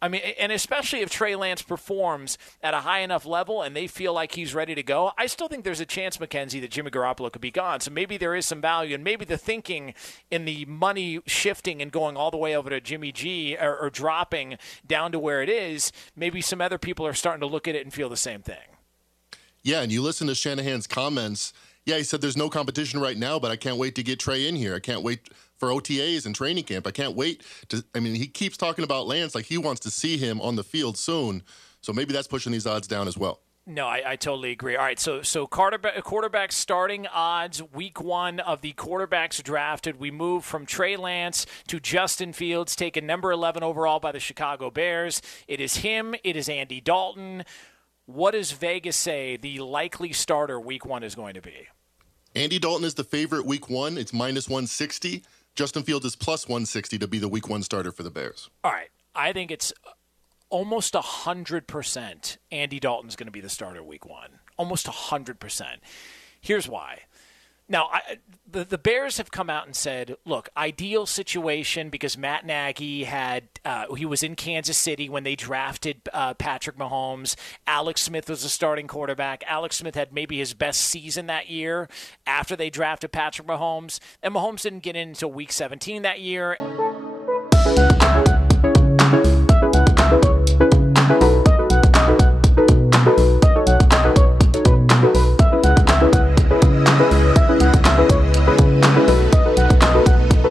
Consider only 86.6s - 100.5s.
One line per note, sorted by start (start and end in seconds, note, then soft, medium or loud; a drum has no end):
86.60 87.48 A3 medium
86.60 87.23 B3 medium
86.60 87.50 C#4 medium
86.60 87.24 D#4 medium
86.60 87.48 D#4 medium
86.60 87.24 A4 medium
86.78 86.87 A4 medium
87.28 87.36 B4 medium
87.52 87.69 E5 loud
87.52 kick loud
87.52 closed hi-hat loud
87.52 crash loud
87.65 88.05 C#4 medium
87.65 88.05 E4 medium
87.65 88.05 G#4 medium
87.65 88.05 B4 medium
87.77 87.87 C#2 medium
87.77 87.93 F#5 medium
87.77 closed hi-hat medium
87.90 88.19 C#2 medium
87.90 kick medium
87.90 closed hi-hat medium
88.01 88.18 E5 loud
88.01 snare medium
88.01 clap loud
88.01 closed hi-hat loud
88.14 88.54 C#4 medium
88.14 88.54 E4 medium
88.14 88.54 G#4 medium
88.14 88.54 C#5 medium
88.26 88.66 C#2 medium
88.26 88.35 F#5 medium
88.26 kick medium
88.26 closed hi-hat medium
88.50 kick medium
88.50 closed hi-hat loud
88.64 89.03 C#4 loud
88.64 89.03 E4 medium
88.64 89.03 G#4 loud
88.64 89.04 C#5 loud
88.75 89.15 C#3 loud
88.75 kick loud
88.75 closed hi-hat medium
89.00 snare medium
89.00 clap loud
89.00 closed hi-hat loud
89.13 89.52 C#4 medium
89.13 89.53 E4 medium
89.13 89.53 G#4 medium
89.13 89.53 C#5 loud
89.24 89.44 C#2 medium
89.24 open hi-hat medium
89.49 89.65 E5 loud
89.49 kick loud
89.49 closed hi-hat loud
89.62 90.02 C#4 loud
89.62 90.02 E4 medium
89.62 90.02 G#4 medium
89.62 90.02 B4 loud
89.73 89.84 C#2 loud
89.73 89.90 F#5 medium
89.73 closed hi-hat medium
89.87 90.16 C#2 medium
89.87 kick loud
89.87 closed hi-hat medium
89.98 90.14 E5 medium
89.98 snare medium
89.98 clap loud
89.98 closed hi-hat loud
90.11 90.51 C#4 medium
90.11 90.51 E4 medium
90.11 90.51 G#4 medium
90.11 90.51 B4 medium
90.22 90.63 C#2 loud
90.22 90.31 C#5 medium
90.22 kick medium
90.22 closed hi-hat medium
90.47 closed hi-hat loud
90.60 91.00 C#4 loud
90.60 91.00 E4 medium
90.60 91.00 G#4 medium
90.60 91.00 B4 loud
90.72 91.12 C#3 loud
90.72 kick medium
90.72 closed hi-hat medium
90.96 snare medium
90.96 clap loud
90.96 closed hi-hat loud
91.09 91.21 C#4 loud
91.09 91.21 E4 medium
91.09 91.21 G#4 medium
91.09 91.20 B4 loud
91.21 91.41 B1 loud
91.21 91.52 D#4 loud
91.21 91.52 F#4 medium
91.21 91.52 A4 loud
91.21 91.52 B4 loud
91.21 open hi-hat medium
91.46 91.62 D#5 loud
91.46 kick loud
91.46 closed hi-hat loud
91.59 91.98 D#4 medium
91.59 91.98 F#4 medium
91.59 91.99 A4 medium
91.59 91.99 B4 medium
91.70 91.81 B1 loud
91.70 91.86 F#5 medium
91.70 closed hi-hat medium
91.83 92.13 B1 medium
91.83 kick medium
91.83 closed hi-hat medium
91.95 92.11 D#5 medium
91.95 snare medium
91.95 clap loud
91.95 closed hi-hat loud
92.08 92.48 D#4 medium
92.08 92.48 F#4 medium
92.08 92.48 A4 medium
92.08 92.48 B4 medium
92.19 92.59 B1 medium
92.19 92.28 F#5 medium
92.19 kick medium
92.19 closed hi-hat medium
92.44 kick medium
92.44 closed hi-hat loud
92.57 92.97 D#4 loud
92.57 92.97 F#4 medium
92.57 92.97 A4 loud
92.57 92.97 B4 loud
92.68 93.09 B2 loud
92.68 kick loud
92.68 closed hi-hat medium
92.93 snare medium
92.93 clap loud
92.93 closed hi-hat loud
93.06 93.46 D#4 loud
93.06 93.46 F#4 medium
93.06 93.46 A4 medium
93.06 93.46 B4 loud
93.18 93.38 B1 loud
93.18 open hi-hat medium
93.42 93.59 D#5 loud
93.42 kick loud
93.42 closed hi-hat loud
93.55 93.95 D#4 medium
93.55 93.95 F#4 medium
93.55 93.95 A4 medium
93.55 93.95 C#5 loud
93.67 93.78 B1 loud
93.67 93.83 F#5 medium
93.67 closed hi-hat medium
93.80 94.10 B1 medium
93.80 kick medium
93.80 closed hi-hat medium
93.92 94.08 D#5 medium
93.92 snare medium
93.92 clap loud
93.92 closed hi-hat loud
94.04 94.44 D#4 medium
94.04 94.44 F#4 medium
94.04 94.44 A4 medium
94.04 94.44 B4 medium
94.16 94.56 B1 medium
94.16 94.25 C#5 medium
94.16 kick medium
94.16 closed hi-hat medium
94.41 kick medium
94.41 closed hi-hat loud
94.54 94.93 D#4 medium
94.54 94.94 F#4 medium
94.54 94.94 A4 medium
94.54 94.94 C#5 loud
94.54 closed hi-hat soft
94.65 95.05 B2 loud
94.65 94.74 B4 medium
94.65 kick loud
94.65 closed hi-hat medium
94.90 snare medium
94.90 clap loud
94.90 closed hi-hat loud
95.03 95.39 D#4 medium
95.03 95.39 F#4 medium
95.03 95.39 A4 medium
95.03 95.39 B4 medium
95.15 95.35 B1 medium
95.15 95.23 B4 medium
95.15 open hi-hat medium
95.39 99.04 C#3 medium
95.39 99.04 G#3 medium
95.39 100.50 B3 medium
95.39 99.04 E4 loud
95.39 99.04 D#5 medium
95.39 95.55 E5 loud
95.39 kick loud
95.39 closed hi-hat loud
95.52 95.92 C#4 medium
95.52 95.92 E4 medium
95.52 95.92 G#4 medium
95.52 95.92 B4 medium
95.64 95.74 C#2 loud
95.64 95.80 F#5 medium
95.64 closed hi-hat medium
95.77 96.06 C#2 medium
95.77 kick medium
95.77 closed hi-hat medium
95.88 96.05 E5 medium
95.88 snare medium
95.88 clap loud
95.88 closed hi-hat loud
96.01 96.41 C#4 medium
96.01 96.41 E4 medium
96.01 96.41 G#4 medium
96.01 96.41 B4 medium
96.13 96.53 C#2 medium
96.13 96.21 F#5 medium
96.13 kick medium
96.13 closed hi-hat medium
96.37 kick medium
96.37 closed hi-hat loud
96.50 96.90 C#4 loud
96.50 96.90 E4 medium
96.50 96.90 G#4 medium
96.50 96.90 B4 loud
96.62 97.02 C#3 loud
96.62 kick loud
96.62 closed hi-hat medium
96.87 snare medium
96.87 clap loud
96.87 closed hi-hat loud
96.99 97.39 C#4 medium
96.99 97.39 E4 medium
96.99 97.39 G#4 medium
96.99 97.40 B4 loud
97.11 97.31 C#2 medium
97.11 open hi-hat medium
97.36 97.52 E5 loud
97.36 kick loud
97.36 closed hi-hat loud
97.49 97.88 C#4 loud
97.49 97.89 E4 medium
97.49 97.89 G#4 medium
97.49 97.89 B4 loud
97.60 97.71 C#2 loud
97.60 97.77 F#5 medium
97.60 closed hi-hat medium
97.74 98.03 C#2 loud
97.74 kick medium
97.74 closed hi-hat medium
97.85 98.01 E5 medium
97.85 snare medium
97.85 clap loud
97.85 closed hi-hat loud
97.98 98.38 C#4 medium
97.98 98.38 E4 medium
97.98 98.38 G#4 medium
97.98 98.38 B4 medium
98.09 98.49 C#2 loud
98.09 98.18 C#5 medium
98.09 kick medium
98.09 closed hi-hat medium
98.34 closed hi-hat loud
98.47 98.87 C#4 loud
98.47 98.87 E4 medium
98.47 98.87 G#4 medium
98.47 98.87 B4 loud
98.59 98.99 C#3 loud
98.59 kick loud
98.59 closed hi-hat medium
98.83 snare medium
98.83 clap loud
98.83 closed hi-hat loud
98.96 99.08 C#4 loud
98.96 99.08 E4 medium
98.96 99.08 G#4 medium
98.96 99.07 B4 loud
99.08 99.28 B1 loud
99.08 100.50 A3 medium
99.08 100.50 D#4 loud
99.08 99.38 D#4 loud
99.08 99.38 F#4 medium
99.08 99.39 A4 medium
99.08 99.39 B4 loud
99.08 open hi-hat medium
99.33 99.49 D#5 loud
99.33 kick loud
99.33 closed hi-hat loud
99.45 99.85 D#4 medium
99.45 99.85 F#4 medium
99.45 99.85 A4 medium
99.45 99.86 B4 medium
99.57 99.68 B1 loud
99.57 99.73 F#5 medium
99.57 closed hi-hat medium
99.70 100.00 B1 loud
99.70 kick loud
99.70 closed hi-hat medium
99.82 99.98 D#5 medium
99.82 snare medium
99.82 clap loud
99.82 closed hi-hat loud
99.95 100.34 D#4 medium
99.95 100.35 F#4 medium
99.95 100.35 A4 medium
99.95 100.35 B4 medium
100.06 100.46 B1 loud
100.06 100.15 F#5 medium
100.06 kick medium
100.06 closed hi-hat medium
100.31 kick loud
100.31 closed hi-hat loud
100.44 100.50 D#4 loud
100.44 100.50 F#4 medium
100.44 100.50 A4 medium
100.44 100.50 B4 loud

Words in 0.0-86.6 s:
I mean, and especially if Trey Lance performs at a high enough level and they feel like he's ready to go, I still think there's a chance, Mackenzie, that Jimmy Garoppolo could be gone. So maybe there is some value, and maybe the thinking in the money shifting and going all the way over to Jimmy G or, or dropping down to where it is, maybe some other people are starting to look at it and feel the same thing. Yeah, and you listen to Shanahan's comments. Yeah, he said there's no competition right now, but I can't wait to get Trey in here. I can't wait for OTAs and training camp. I can't wait to. I mean, he keeps talking about Lance like he wants to see him on the field soon. So maybe that's pushing these odds down as well. No, I, I, totally agree. All right, so so quarterback, quarterback starting odds week one of the quarterbacks drafted. We move from Trey Lance to Justin Fields, taken number eleven overall by the Chicago Bears. It is him. It is Andy Dalton. What does Vegas say the likely starter week one is going to be? Andy Dalton is the favorite week one. It's minus 160. Justin Fields is plus 160 to be the week one starter for the Bears. All right. I think it's almost 100% Andy Dalton's going to be the starter week one. Almost 100%. Here's why. Now, I, the the Bears have come out and said, "Look, ideal situation because Matt Nagy had uh, he was in Kansas City when they drafted uh, Patrick Mahomes. Alex Smith was a starting quarterback. Alex Smith had maybe his best season that year after they drafted Patrick Mahomes, and Mahomes didn't get in until Week 17 that year.